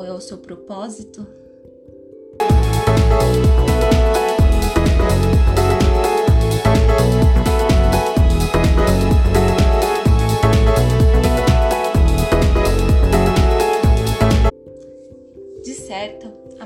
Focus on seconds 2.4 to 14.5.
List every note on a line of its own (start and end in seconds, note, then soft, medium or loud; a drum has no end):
2.40 4.35 A4 medium
2.40 3.19 G#5 medium
2.40 downlifter medium
2.40 shaker soft
2.50 2.78 A1 loud
2.50 3.20 C#6 medium
2.50 kick loud
2.50 closed hi-hat medium
2.50 tambourine medium
2.50 shaker soft
2.63 open hi-hat medium
2.63 tambourine soft
2.63 shaker soft
2.73 open hi-hat loud
2.73 tambourine loud
2.73 shaker medium
2.87 3.14 A1 loud
2.87 2.97 A3 loud
2.87 2.97 G#4 medium
2.87 2.97 A4 medium
2.87 2.97 C#5 medium
2.87 2.97 E5 loud
2.87 closed hi-hat medium
2.87 tambourine soft
2.87 shaker soft
2.97 kick loud
2.97 snare loud
2.97 closed hi-hat medium
2.97 tambourine medium
2.97 shaker soft
3.10 3.19 G#4 medium
3.10 3.19 A4 medium
3.10 3.19 C#5 medium
3.10 3.19 E5 loud
3.10 tambourine soft
3.10 shaker soft
3.20 3.49 B1 medium
3.20 5.07 E5 medium
3.20 4.37 B5 medium
3.20 open hi-hat loud
3.20 tambourine loud
3.20 shaker medium
3.34 closed hi-hat medium
3.34 tambourine soft
3.34 shaker soft
3.44 kick loud
3.44 closed hi-hat medium
3.44 tambourine medium
3.44 shaker soft
3.57 3.85 B1 medium
3.57 tambourine soft
3.57 shaker soft
3.68 3.79 B3 medium
3.68 3.79 F#4 medium
3.68 3.79 A4 medium
3.68 3.79 B4 medium
3.68 3.79 E5 loud
3.68 kick medium
3.68 snare medium
3.68 open hi-hat loud
3.68 tambourine loud
3.68 shaker medium
3.81 3.90 B3 medium
3.81 3.90 F#4 medium
3.81 3.90 A4 medium
3.81 3.90 B4 medium
3.81 3.90 E5 medium
3.81 closed hi-hat medium
3.81 tambourine soft
3.81 shaker soft
3.91 4.00 B1 medium
3.91 4.11 F#4 medium
3.91 kick loud
3.91 snare loud
3.91 closed hi-hat medium
3.91 tambourine medium
3.91 shaker soft
4.04 tambourine soft
4.04 shaker soft
4.14 4.29 F#4 medium
4.14 4.29 A4 medium
4.14 4.29 B4 medium
4.14 4.29 G#5 medium
4.14 open hi-hat loud
4.14 tambourine loud
4.14 shaker medium
4.29 closed hi-hat medium
4.29 tambourine soft
4.29 shaker soft
4.38 4.67 E1 loud
4.38 5.09 G#4 medium
4.38 5.09 D#6 medium
4.38 kick loud
4.38 closed hi-hat medium
4.38 tambourine medium
4.38 shaker soft
4.52 open hi-hat medium
4.52 tambourine soft
4.52 shaker soft
4.62 open hi-hat loud
4.62 tambourine medium
4.62 shaker medium
4.76 5.03 E1 loud
4.76 4.86 E3 loud
4.76 4.86 E4 medium
4.76 4.86 G#4 medium
4.76 4.86 B4 medium
4.76 4.86 D#5 loud
4.76 closed hi-hat medium
4.76 tambourine soft
4.76 shaker soft
4.86 kick loud
4.86 snare loud
4.86 closed hi-hat medium
4.86 tambourine medium
4.86 shaker soft
4.99 5.08 F#3 loud
4.99 5.08 E4 medium
4.99 5.08 G#4 medium
4.99 5.08 B4 medium
4.99 5.08 D#5 loud
4.99 tambourine soft
4.99 shaker soft
5.09 5.38 F#1 medium
5.09 8.13 A4 medium
5.09 6.96 G#5 medium
5.09 6.26 E6 medium
5.09 open hi-hat loud
5.09 tambourine loud
5.09 shaker medium
5.23 closed hi-hat medium
5.23 tambourine soft
5.23 shaker soft
5.33 kick loud
5.33 closed hi-hat medium
5.33 tambourine medium
5.33 shaker soft
5.47 5.74 F#1 medium
5.47 tambourine soft
5.47 shaker soft
5.57 5.68 F#3 medium
5.57 5.68 F#4 medium
5.57 5.68 G#4 medium
5.57 5.68 A4 medium
5.57 5.68 E5 loud
5.57 open hi-hat loud
5.57 tambourine medium
5.57 shaker medium
5.70 5.79 F#3 medium
5.70 5.79 F#4 medium
5.70 5.79 G#4 medium
5.70 5.79 A4 medium
5.70 5.79 E5 medium
5.70 closed hi-hat medium
5.70 tambourine soft
5.70 shaker soft
5.80 5.89 F#1 medium
5.80 6.00 F#3 medium
5.80 6.00 F#4 medium
5.80 6.00 G#4 medium
5.80 6.00 A4 medium
5.80 6.00 E5 medium
5.80 kick loud
5.80 snare loud
5.80 closed hi-hat medium
5.80 tambourine medium
5.80 shaker soft
5.94 tambourine soft
5.94 shaker soft
6.04 6.18 F#4 medium
6.04 6.18 G#4 medium
6.04 6.18 A4 medium
6.04 6.18 G#5 loud
6.04 open hi-hat loud
6.04 tambourine medium
6.04 shaker medium
6.17 closed hi-hat medium
6.17 tambourine soft
6.17 shaker soft
6.28 6.56 A1 loud
6.28 6.98 C#6 medium
6.28 kick loud
6.28 closed hi-hat medium
6.28 tambourine medium
6.28 shaker soft
6.41 open hi-hat medium
6.41 tambourine soft
6.41 shaker soft
6.51 open hi-hat loud
6.51 tambourine loud
6.51 shaker medium
6.65 6.92 A1 loud
6.65 6.75 A3 loud
6.65 6.75 G#4 medium
6.65 6.75 A4 medium
6.65 6.75 C#5 medium
6.65 6.75 E5 loud
6.65 closed hi-hat medium
6.65 tambourine soft
6.65 shaker soft
6.75 kick loud
6.75 snare loud
6.75 closed hi-hat medium
6.75 tambourine medium
6.75 shaker soft
6.88 6.97 G#4 loud
6.88 6.97 A4 medium
6.88 6.97 C#5 medium
6.88 6.97 E5 loud
6.88 tambourine soft
6.88 shaker soft
6.98 7.27 B1 medium
6.98 8.86 E5 medium
6.98 8.15 B5 medium
6.98 open hi-hat loud
6.98 tambourine loud
6.98 shaker medium
7.12 closed hi-hat medium
7.12 tambourine soft
7.12 shaker soft
7.22 kick loud
7.22 closed hi-hat medium
7.22 tambourine medium
7.22 shaker soft
7.35 7.42 B1 loud
7.35 tambourine soft
7.35 shaker soft
7.46 7.57 B3 medium
7.46 7.57 F#4 medium
7.46 7.57 A4 medium
7.46 7.57 B4 medium
7.46 7.57 E5 loud
7.46 kick medium
7.46 snare medium
7.46 open hi-hat loud
7.46 tambourine medium
7.46 shaker medium
7.59 7.68 B3 medium
7.59 7.68 F#4 medium
7.59 7.68 A4 medium
7.59 7.68 B4 medium
7.59 7.68 E5 medium
7.59 closed hi-hat medium
7.59 tambourine soft
7.59 shaker soft
7.69 7.98 F#1 loud
7.69 7.89 B3 medium
7.69 7.89 F#4 medium
7.69 7.89 A4 medium
7.69 7.89 B4 medium
7.69 7.89 E5 medium
7.69 kick loud
7.69 snare loud
7.69 closed hi-hat medium
7.69 tambourine medium
7.69 shaker soft
7.83 tambourine soft
7.83 shaker soft
7.92 8.07 F#4 medium
7.92 8.07 A4 medium
7.92 8.07 B4 medium
7.92 8.07 G#5 loud
7.92 open hi-hat loud
7.92 tambourine loud
7.92 shaker medium
8.06 closed hi-hat medium
8.06 tambourine soft
8.06 shaker soft
8.16 8.45 E1 loud
8.16 8.87 G#4 medium
8.16 8.87 D#6 medium
8.16 kick loud
8.16 closed hi-hat medium
8.16 tambourine medium
8.16 shaker soft
8.30 open hi-hat medium
8.30 tambourine soft
8.30 shaker soft
8.40 open hi-hat loud
8.40 tambourine loud
8.40 shaker medium
8.54 8.81 E1 loud
8.54 8.64 E3 loud
8.54 8.64 E4 medium
8.54 8.64 G#4 medium
8.54 8.64 B4 medium
8.54 8.64 D#5 loud
8.54 closed hi-hat medium
8.54 tambourine soft
8.54 shaker soft
8.64 kick loud
8.64 snare loud
8.64 closed hi-hat medium
8.64 tambourine medium
8.64 shaker soft
8.77 8.86 F#3 medium
8.77 8.86 E4 medium
8.77 8.86 G#4 medium
8.77 8.86 B4 medium
8.77 8.86 D#5 loud
8.77 tambourine soft
8.77 shaker soft
8.87 9.16 F#1 medium
8.87 11.91 A4 medium
8.87 10.75 G#5 medium
8.87 10.04 E6 medium
8.87 open hi-hat loud
8.87 tambourine medium
8.87 shaker medium
9.01 closed hi-hat medium
9.01 tambourine soft
9.01 shaker soft
9.11 kick loud
9.11 closed hi-hat medium
9.11 tambourine medium
9.11 shaker soft
9.25 9.52 F#1 medium
9.25 tambourine soft
9.25 shaker soft
9.35 9.46 F#3 medium
9.35 9.46 F#4 medium
9.35 9.46 G#4 medium
9.35 9.46 A4 medium
9.35 9.46 E5 loud
9.35 open hi-hat loud
9.35 tambourine medium
9.35 shaker medium
9.48 9.57 F#3 medium
9.48 9.57 F#4 medium
9.48 9.57 G#4 medium
9.48 9.57 A4 medium
9.48 9.57 E5 medium
9.48 closed hi-hat medium
9.48 tambourine soft
9.48 shaker soft
9.58 9.67 F#1 medium
9.58 9.78 F#3 medium
9.58 9.78 F#4 medium
9.58 9.78 G#4 medium
9.58 9.78 A4 medium
9.58 9.78 E5 medium
9.58 kick loud
9.58 snare loud
9.58 closed hi-hat medium
9.58 tambourine medium
9.58 shaker soft
9.71 tambourine soft
9.71 shaker soft
9.82 9.96 F#4 medium
9.82 9.96 G#4 medium
9.82 9.96 A4 medium
9.82 9.96 G#5 medium
9.82 open hi-hat loud
9.82 tambourine loud
9.82 shaker medium
9.95 closed hi-hat medium
9.95 tambourine soft
9.95 shaker soft
10.05 10.34 A1 loud
10.05 10.76 C#6 medium
10.05 kick loud
10.05 closed hi-hat medium
10.05 tambourine medium
10.05 shaker soft
10.19 open hi-hat medium
10.19 tambourine soft
10.19 shaker soft
10.29 open hi-hat loud
10.29 tambourine medium
10.29 shaker medium
10.43 10.70 A1 loud
10.43 10.53 A3 loud
10.43 10.53 G#4 medium
10.43 10.53 A4 medium
10.43 10.53 C#5 medium
10.43 10.53 E5 loud
10.43 closed hi-hat medium
10.43 tambourine soft
10.43 shaker soft
10.53 kick loud
10.53 snare loud
10.53 closed hi-hat medium
10.53 tambourine soft
10.53 shaker soft
10.66 10.75 G#4 loud
10.66 10.75 A4 medium
10.66 10.75 C#5 medium
10.66 10.75 E5 loud
10.66 tambourine soft
10.66 shaker soft
10.76 11.05 B1 medium
10.76 12.63 E5 medium
10.76 11.93 B5 medium
10.76 open hi-hat loud
10.76 tambourine medium
10.76 shaker medium
10.90 closed hi-hat medium
10.90 tambourine soft
10.90 shaker soft
11.00 kick loud
11.00 closed hi-hat medium
11.00 tambourine soft
11.00 shaker soft
11.14 11.41 B1 medium
11.14 tambourine soft
11.14 shaker soft
11.23 11.35 B3 medium
11.23 11.35 F#4 medium
11.23 11.35 A4 medium
11.23 11.35 B4 medium
11.23 11.35 E5 loud
11.23 kick medium
11.23 snare medium
11.23 open hi-hat loud
11.23 tambourine loud
11.23 shaker medium
11.37 11.46 B3 medium
11.37 11.46 F#4 medium
11.37 11.46 A4 medium
11.37 11.46 B4 medium
11.37 11.46 E5 medium
11.37 closed hi-hat medium
11.37 tambourine soft
11.37 shaker soft
11.47 11.55 B1 medium
11.47 11.67 B3 medium
11.47 11.67 F#4 medium
11.47 11.67 A4 medium
11.47 11.67 B4 medium
11.47 11.67 E5 medium
11.47 kick loud
11.47 snare loud
11.47 closed hi-hat medium
11.47 tambourine medium
11.47 shaker soft
11.62 tambourine soft
11.62 shaker soft
11.71 11.85 F#4 medium
11.71 11.85 A4 medium
11.71 11.85 B4 medium
11.71 11.85 G#5 loud
11.71 open hi-hat loud
11.71 tambourine medium
11.71 shaker medium
11.84 closed hi-hat medium
11.84 tambourine soft
11.84 shaker soft
11.94 12.23 E1 loud
11.94 12.65 G#4 medium
11.94 12.65 D#6 medium
11.94 kick loud
11.94 closed hi-hat medium
11.94 tambourine soft
11.94 shaker soft
12.08 open hi-hat medium
12.08 tambourine soft
12.08 shaker soft
12.18 open hi-hat loud
12.18 tambourine medium
12.18 shaker medium
12.32 12.59 E1 loud
12.32 12.42 E3 loud
12.32 12.42 E4 medium
12.32 12.42 G#4 medium
12.32 12.42 B4 medium
12.32 12.42 D#5 loud
12.32 closed hi-hat medium
12.32 tambourine soft
12.32 shaker soft
12.41 kick loud
12.41 snare loud
12.41 closed hi-hat medium
12.41 tambourine medium
12.41 shaker soft
12.55 12.64 F#3 loud
12.55 12.64 E4 medium
12.55 12.64 G#4 medium
12.55 12.64 B4 medium
12.55 12.64 D#5 loud
12.55 tambourine soft
12.55 shaker soft
12.65 12.94 F#1 medium
12.65 14.50 A4 medium
12.65 14.50 G#5 medium
12.65 13.82 E6 medium
12.65 open hi-hat loud
12.65 tambourine medium
12.65 shaker medium
12.79 closed hi-hat medium
12.79 tambourine soft
12.79 shaker soft
12.89 kick loud
12.89 closed hi-hat medium
12.89 tambourine soft
12.89 shaker soft
13.02 13.30 F#1 medium
13.02 tambourine soft
13.02 shaker soft
13.12 13.24 F#3 medium
13.12 13.24 F#4 medium
13.12 13.24 G#4 medium
13.12 13.24 A4 medium
13.12 13.24 E5 loud
13.12 open hi-hat loud
13.12 tambourine loud
13.12 shaker medium
13.26 13.35 F#3 medium
13.26 13.35 F#4 medium
13.26 13.35 G#4 medium
13.26 13.35 A4 medium
13.26 13.35 E5 medium
13.26 closed hi-hat medium
13.26 tambourine soft
13.26 shaker soft
13.36 13.44 F#1 medium
13.36 13.56 F#3 medium
13.36 13.56 F#4 medium
13.36 13.56 G#4 medium
13.36 13.56 A4 medium
13.36 13.56 E5 medium
13.36 kick loud
13.36 snare loud
13.36 closed hi-hat medium
13.36 tambourine soft
13.36 shaker soft
13.50 tambourine soft
13.50 shaker soft
13.60 13.74 F#4 medium
13.60 13.74 G#4 medium
13.60 13.74 A4 medium
13.60 13.74 G#5 loud
13.60 open hi-hat loud
13.60 tambourine medium
13.60 shaker medium
13.73 closed hi-hat medium
13.73 tambourine soft
13.73 shaker soft
13.83 14.12 A1 loud
13.83 14.50 C#6 medium
13.83 kick loud
13.83 closed hi-hat medium
13.83 tambourine soft
13.83 shaker soft
13.97 open hi-hat medium
13.97 tambourine soft
13.97 shaker soft
14.06 open hi-hat loud
14.06 tambourine loud
14.06 shaker medium
14.21 14.48 A1 loud
14.21 14.31 A3 loud
14.21 14.31 G#4 medium
14.21 14.31 A4 medium
14.21 14.31 C#5 medium
14.21 14.31 E5 loud
14.21 closed hi-hat medium
14.21 tambourine soft
14.21 shaker soft
14.30 kick loud
14.30 snare loud
14.30 closed hi-hat medium
14.30 tambourine soft
14.30 shaker soft
14.44 14.50 G#4 medium
14.44 14.50 A4 medium
14.44 14.50 C#5 medium
14.44 14.50 E5 loud
14.44 tambourine soft
14.44 shaker soft